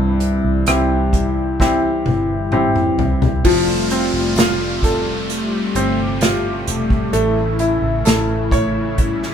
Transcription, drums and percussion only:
0.20 closed hi-hat
0.66 cross-stick, closed hi-hat
1.13 kick, closed hi-hat
1.60 kick, snare
2.06 high tom
2.52 mid tom
2.76 mid tom
2.99 floor tom
3.22 floor tom
3.45 kick, crash
3.90 closed hi-hat
4.36 snare, closed hi-hat, tambourine
4.83 kick, closed hi-hat
5.30 closed hi-hat
5.75 closed hi-hat
6.21 snare, closed hi-hat, tambourine
6.67 closed hi-hat
6.90 kick
7.13 closed hi-hat
7.59 closed hi-hat
8.05 snare, closed hi-hat, tambourine
8.51 kick, closed hi-hat
8.98 kick, closed hi-hat
9.23 snare

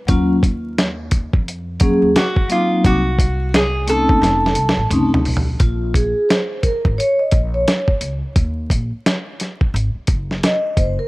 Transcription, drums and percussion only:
0.08 kick, closed hi-hat
0.43 kick, closed hi-hat
0.78 snare, closed hi-hat
1.11 kick, closed hi-hat
1.33 kick
1.48 closed hi-hat
1.80 kick, closed hi-hat
2.16 snare, closed hi-hat
2.36 kick
2.50 closed hi-hat
2.85 kick, closed hi-hat
3.19 kick, closed hi-hat
3.54 snare, closed hi-hat
3.88 closed hi-hat
4.09 kick
4.23 snare, closed hi-hat
4.46 snare
4.55 closed hi-hat
4.69 snare
4.91 closed hi-hat, mid tom
5.14 floor tom
5.25 open hi-hat
5.37 floor tom
5.60 kick, closed hi-hat
5.94 kick, closed hi-hat
6.30 snare, closed hi-hat
6.63 kick, closed hi-hat
6.85 kick
7.00 closed hi-hat
7.31 kick, closed hi-hat
7.68 snare, closed hi-hat
7.88 kick
8.01 closed hi-hat
8.36 kick, closed hi-hat
8.70 kick, closed hi-hat
9.06 snare, closed hi-hat
9.40 snare, closed hi-hat
9.61 kick
9.76 closed hi-hat
10.07 kick, closed hi-hat
10.31 snare
10.43 snare, closed hi-hat
10.77 kick, closed hi-hat

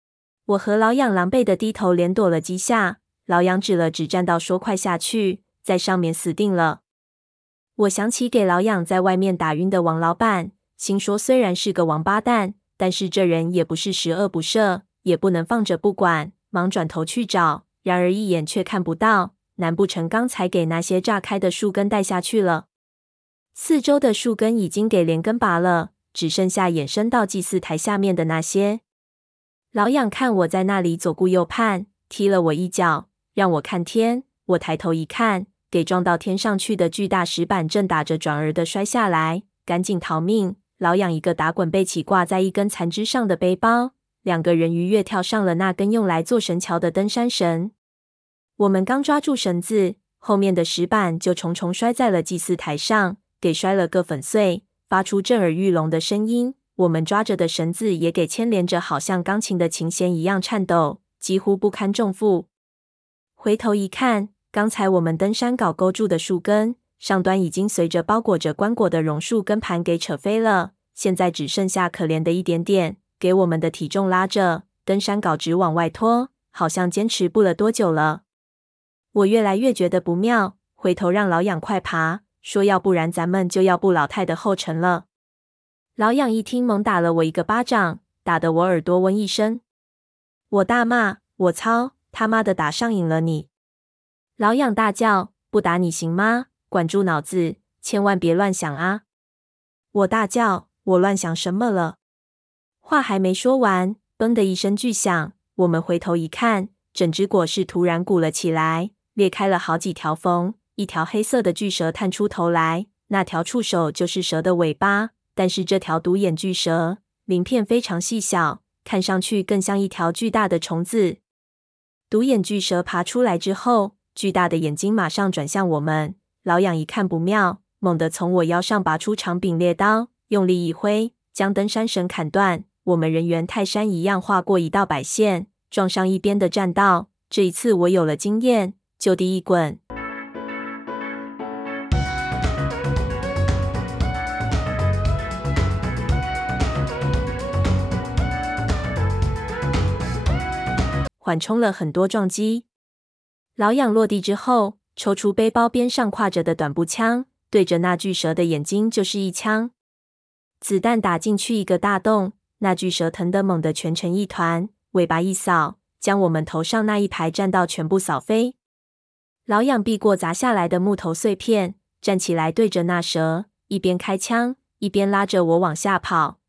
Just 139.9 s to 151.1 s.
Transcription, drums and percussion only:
141.92 kick, crash, muted conga
142.06 closed hi-hat
142.18 closed hi-hat
142.32 closed hi-hat
142.42 kick, snare, clap, high conga
142.58 closed hi-hat
142.70 closed hi-hat
142.84 closed hi-hat
142.96 kick, closed hi-hat
143.10 closed hi-hat
143.23 closed hi-hat, muted conga
143.36 closed hi-hat
143.48 kick, snare, clap, high conga
143.62 closed hi-hat
143.74 closed hi-hat, high conga
143.88 closed hi-hat
144.01 kick, closed hi-hat, muted conga
144.14 closed hi-hat
144.27 closed hi-hat
144.41 closed hi-hat
144.51 kick, snare, clap, high conga
144.67 closed hi-hat
144.79 closed hi-hat
144.93 closed hi-hat
145.05 kick, closed hi-hat, muted conga, low conga
145.19 closed hi-hat
145.31 closed hi-hat, muted conga
145.45 closed hi-hat
145.57 kick, snare, clap, high conga
145.71 closed hi-hat
145.83 closed hi-hat, high conga
145.97 closed hi-hat
146.09 kick, closed hi-hat, muted conga
146.23 closed hi-hat
146.35 closed hi-hat
146.49 closed hi-hat
146.60 kick, snare, clap, high conga
146.75 closed hi-hat
146.87 closed hi-hat
147.01 closed hi-hat
147.13 kick, closed hi-hat, muted conga
147.27 closed hi-hat
147.39 closed hi-hat, muted conga
147.53 closed hi-hat
147.65 kick, snare, clap, high conga
147.79 closed hi-hat
147.91 closed hi-hat, high conga
148.05 closed hi-hat
148.17 kick, closed hi-hat, muted conga
148.31 closed hi-hat
148.43 closed hi-hat
148.57 closed hi-hat
148.68 kick, snare, clap, high conga
148.84 closed hi-hat
148.96 closed hi-hat
149.10 closed hi-hat
149.22 kick, closed hi-hat, muted conga, low conga
149.36 closed hi-hat
149.48 closed hi-hat, muted conga
149.62 closed hi-hat
149.74 kick, snare, clap, high conga
149.88 closed hi-hat
150.00 open hi-hat, high conga
150.14 closed hi-hat
150.26 kick, closed hi-hat, muted conga
150.40 closed hi-hat
150.52 closed hi-hat
150.66 closed hi-hat
150.77 kick, snare, clap, high conga
150.93 closed hi-hat

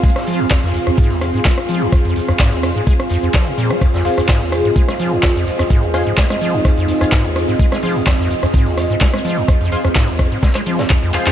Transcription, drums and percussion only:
0.03 kick, closed hi-hat, shaker
0.16 cross-stick, snare, closed hi-hat, shaker
0.27 open hi-hat, shaker
0.40 closed hi-hat, shaker
0.50 kick, cross-stick, snare, clap, closed hi-hat, shaker
0.63 snare, closed hi-hat, shaker
0.74 closed hi-hat, open hi-hat, shaker
0.87 cross-stick, shaker
0.97 kick, closed hi-hat, shaker
1.10 snare, closed hi-hat, shaker
1.21 cross-stick, closed hi-hat, open hi-hat, shaker
1.34 closed hi-hat, shaker
1.45 kick, snare, clap, closed hi-hat, shaker
1.58 cross-stick, closed hi-hat, shaker
1.69 closed hi-hat, open hi-hat, shaker
1.81 closed hi-hat, shaker
1.92 kick, cross-stick, closed hi-hat, shaker
2.05 closed hi-hat, shaker
2.16 closed hi-hat, open hi-hat, shaker
2.29 cross-stick, closed hi-hat, shaker
2.39 kick, snare, clap, closed hi-hat, shaker
2.52 snare, closed hi-hat, shaker
2.63 cross-stick, closed hi-hat, open hi-hat, shaker
2.76 closed hi-hat, shaker
2.87 kick, closed hi-hat, shaker
3.00 cross-stick, closed hi-hat, shaker
3.09 closed hi-hat, open hi-hat, shaker
3.24 shaker
3.33 kick, cross-stick, snare, clap, closed hi-hat, shaker
3.47 closed hi-hat, shaker
3.58 closed hi-hat, open hi-hat, shaker
3.71 cross-stick, closed hi-hat, shaker
3.81 kick, cross-stick, closed hi-hat, shaker
3.94 snare, closed hi-hat, shaker
4.05 open hi-hat, shaker
4.18 cross-stick, closed hi-hat, shaker
4.28 kick, snare, clap, closed hi-hat, shaker
4.41 snare, closed hi-hat, shaker
4.52 cross-stick, closed hi-hat, open hi-hat, shaker
4.66 shaker
4.75 kick, closed hi-hat, shaker
4.89 cross-stick, snare, closed hi-hat, shaker
4.99 closed hi-hat, open hi-hat, shaker
5.12 closed hi-hat, shaker
5.23 kick, cross-stick, snare, clap, closed hi-hat, shaker
5.36 closed hi-hat, shaker
5.47 closed hi-hat, open hi-hat, shaker
5.59 cross-stick, closed hi-hat, shaker
5.70 kick, closed hi-hat, shaker
5.83 closed hi-hat, shaker
5.94 cross-stick, closed hi-hat, open hi-hat, shaker
6.07 closed hi-hat, shaker
6.17 kick, snare, clap, closed hi-hat, shaker
6.30 cross-stick, snare, closed hi-hat, shaker
6.41 closed hi-hat, open hi-hat, shaker
6.55 shaker
6.65 kick, cross-stick, closed hi-hat, shaker
6.77 closed hi-hat, shaker
6.88 closed hi-hat, open hi-hat, shaker
7.01 cross-stick, closed hi-hat, shaker
7.12 kick, snare, clap, closed hi-hat, shaker
7.25 closed hi-hat, shaker
7.36 cross-stick, closed hi-hat, open hi-hat, shaker
7.48 closed hi-hat, shaker
7.59 kick, closed hi-hat, shaker
7.71 cross-stick, snare, closed hi-hat, shaker
7.82 open hi-hat, shaker
7.96 closed hi-hat, shaker
8.06 kick, cross-stick, snare, clap, closed hi-hat, shaker
8.19 snare, closed hi-hat, shaker
8.30 closed hi-hat, open hi-hat, shaker
8.43 cross-stick, shaker
8.53 kick, closed hi-hat, shaker
8.66 snare, closed hi-hat, shaker
8.78 cross-stick, closed hi-hat, open hi-hat, shaker
8.90 closed hi-hat, shaker
9.01 kick, snare, clap, closed hi-hat, shaker
9.14 cross-stick, closed hi-hat, shaker
9.25 closed hi-hat, open hi-hat, shaker
9.37 closed hi-hat, shaker
9.48 kick, cross-stick, closed hi-hat, shaker
9.61 closed hi-hat, shaker
9.72 closed hi-hat, open hi-hat, shaker
9.85 cross-stick, closed hi-hat, shaker
9.95 kick, snare, clap, closed hi-hat, shaker
10.08 snare, closed hi-hat, shaker
10.19 kick, cross-stick, open hi-hat, shaker
10.32 shaker
10.43 kick, snare, closed hi-hat, shaker
10.55 cross-stick, clap, closed hi-hat, shaker
10.66 closed hi-hat, open hi-hat, shaker
10.79 snare, closed hi-hat, shaker
10.90 kick, cross-stick, clap, closed hi-hat, shaker
11.02 closed hi-hat, shaker
11.14 clap, closed hi-hat, open hi-hat, shaker
11.26 clap, shaker

